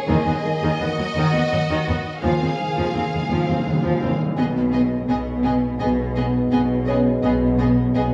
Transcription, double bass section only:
0.09 0.16 D#2 medium
0.80 0.87 D#2 medium
1.16 1.23 D#2 medium
1.51 1.58 D#2 soft
1.87 1.94 D#2 medium
2.23 2.30 D#2 medium
2.95 3.02 D#2 medium
3.30 3.37 D#2 medium
3.66 3.73 D#2 soft
4.02 4.09 D#2 soft
4.38 5.00 B1 medium
5.09 5.72 B1 medium
5.80 6.43 B1 medium
6.52 7.15 B1 medium
7.23 7.86 B1 medium
7.94 8.13 B1 medium

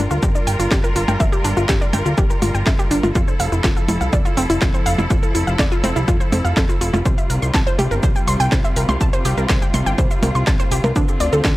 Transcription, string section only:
0.00 3.11 G3 medium
0.00 3.11 F4 medium
0.00 3.11 A#4 medium
3.15 7.02 F3 medium
3.15 7.02 E4 medium
3.15 7.02 A4 medium
7.06 10.92 C3 medium
7.06 10.92 G3 medium
7.06 11.56 F4 medium
10.96 11.56 D3 medium
10.96 11.56 C4 medium

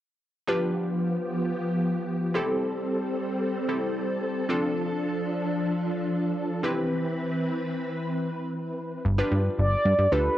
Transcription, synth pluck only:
0.47 2.31 D4 medium
0.47 2.31 F4 medium
0.47 2.31 G4 medium
0.47 2.32 B4 medium
2.34 3.66 C4 medium
2.34 3.66 E4 medium
2.34 3.66 G4 medium
2.34 3.67 A4 medium
3.69 4.48 C4 medium
3.69 4.49 E4 medium
3.69 4.49 G4 soft
3.69 4.49 A4 medium
4.49 6.59 C4 medium
4.49 6.60 D4 medium
4.49 6.60 F4 medium
4.49 6.60 A4 medium
6.63 8.74 C4 medium
6.63 8.74 E4 medium
6.63 8.74 G4 medium
6.63 8.74 B4 medium
9.18 9.78 D4 medium
9.18 9.78 F4 medium
9.18 9.78 G4 medium
9.18 9.78 B4 loud
10.12 10.29 D4 medium
10.12 10.29 F4 medium
10.12 10.29 G4 medium
10.12 10.29 A4 medium

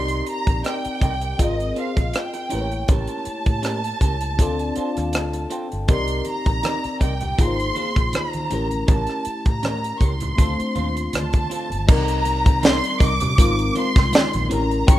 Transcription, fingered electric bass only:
0.00 0.21 C2 medium
0.48 0.62 A#1 medium
0.86 muted fingered electric bass stroke soft
1.02 1.33 C2 medium
1.40 1.70 G#1 medium
1.97 2.11 A#1 medium
2.53 2.83 A1 medium
2.89 3.06 A1 medium
3.27 muted fingered electric bass stroke soft
3.47 3.92 A2 medium
4.01 4.40 C#2 medium
4.40 4.70 D2 medium
4.77 muted fingered electric bass stroke soft
4.98 5.15 D#2 medium
5.15 5.45 D2 medium
5.73 5.87 G1 medium
5.89 6.20 C2 medium
6.47 6.61 A#1 medium
6.85 muted fingered electric bass stroke soft
7.01 7.32 C2 medium
7.39 7.70 G#1 medium
7.97 8.11 A#1 medium
8.52 8.82 A1 medium
8.89 9.05 A1 medium
9.27 muted fingered electric bass stroke soft
9.46 9.92 A2 medium
10.01 10.32 C#2 medium
10.39 10.55 D2 medium
10.60 muted fingered electric bass stroke soft
10.77 11.07 D#2 medium
11.14 11.45 D2 medium
11.72 11.86 G1 medium
11.89 12.80 C2 medium
13.01 13.18 C2 medium
13.22 13.36 C3 medium
13.39 13.69 G#1 loud
13.96 14.10 C2 medium
14.35 14.48 A#1 medium
14.52 14.82 A1 loud
14.88 14.99 A1 medium

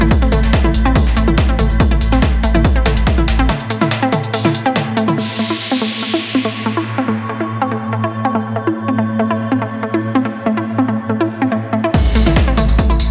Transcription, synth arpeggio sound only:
0.01 0.03 E4 loud
0.22 0.28 C4 loud
0.32 0.36 A3 loud
0.53 0.58 A3 medium
0.64 0.67 E4 loud
0.85 0.91 C4 loud
0.95 1.00 A3 loud
1.17 1.21 A3 loud
1.28 1.30 E4 loud
1.49 1.55 C4 loud
1.59 1.63 A3 loud
1.80 1.84 A3 loud
1.91 1.94 E4 loud
2.12 2.18 C4 loud
2.22 2.27 A3 loud
2.43 2.48 A3 loud
2.55 2.57 E4 loud
2.76 2.82 C4 loud
2.86 2.90 A3 loud
3.07 3.11 A3 loud
3.18 3.20 E4 loud
3.39 3.45 C4 loud
3.49 3.53 A3 loud
3.70 3.75 A3 loud
3.81 3.84 E4 loud
4.02 4.08 C4 loud
4.12 4.17 A3 loud
4.34 4.38 A3 loud
4.45 4.47 E4 loud
4.66 4.72 C4 loud
4.76 4.80 A3 loud
4.97 5.01 A3 loud
5.08 5.10 E4 loud
5.18 5.22 A3 loud
5.39 5.44 A3 loud
5.50 5.53 E4 loud
5.71 5.77 C4 loud
5.81 5.86 A3 loud
6.03 6.07 A3 loud
6.14 6.16 E4 loud
6.35 6.41 C4 loud
6.45 6.49 A3 loud
6.66 6.70 A3 loud
6.77 6.79 E4 loud
6.98 7.04 C4 loud
7.08 7.13 A3 loud
7.29 7.34 A3 loud
7.40 7.43 E4 loud
7.62 7.68 C4 loud
7.71 7.76 A3 loud
7.93 7.97 A3 loud
8.04 8.06 E4 loud
8.25 8.31 C4 loud
8.35 8.39 A3 loud
8.56 8.60 A3 loud
8.67 8.70 E4 loud
8.88 8.94 C4 loud
8.98 9.03 A3 loud
9.19 9.24 A3 loud
9.30 9.33 E4 loud
9.52 9.58 C4 loud
9.62 9.66 A3 loud
9.83 9.87 A3 loud
9.94 9.96 E4 loud
10.15 10.21 C4 loud
10.25 10.30 A3 loud
10.46 10.51 A3 loud
10.57 10.60 E4 loud
10.78 10.84 C4 loud
10.88 10.93 A3 loud
11.09 11.14 A3 medium
11.21 11.23 E4 loud
11.42 11.48 C4 loud
11.52 11.56 A3 loud
11.73 11.77 A3 loud
11.84 11.86 E4 loud
11.94 11.99 A3 loud
12.15 12.20 A3 loud
12.26 12.29 E4 loud
12.48 12.53 C4 loud
12.57 12.62 A3 loud
12.79 12.83 A3 loud
12.90 12.92 E4 loud

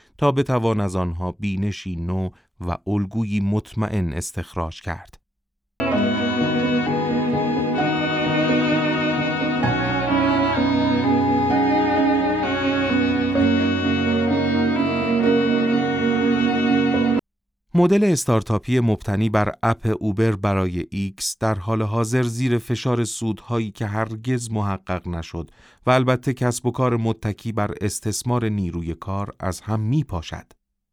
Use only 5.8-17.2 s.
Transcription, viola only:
5.80 5.95 C#4 soft
5.93 6.85 B3 medium
6.86 7.81 B3 medium
7.80 9.63 D#4 medium
9.63 10.58 C#4 medium
10.56 11.52 B3 medium
11.51 12.44 D#4 medium
12.43 12.91 C#4 medium
12.89 13.36 B3 medium
13.36 13.82 A#3 medium
13.84 17.19 A#3 medium

